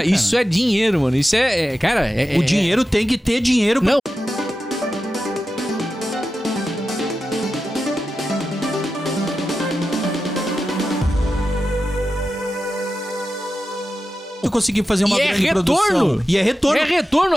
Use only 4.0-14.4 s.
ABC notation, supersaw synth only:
X:1
M:4/4
L:1/16
Q:1/4=138
K:G
V:1 name="Supersaw synth"
d G G B G G G d G G B G G B G G | g A A f A A A g A A f A A f A A | e G G d G G G e G G d G G d G G | d D D c D D D d D D c D D B D D |
B16- | B16 |]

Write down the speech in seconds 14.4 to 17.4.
tu conseguir fazer uma e é grande retorno. produção. E é retorno. É retorno.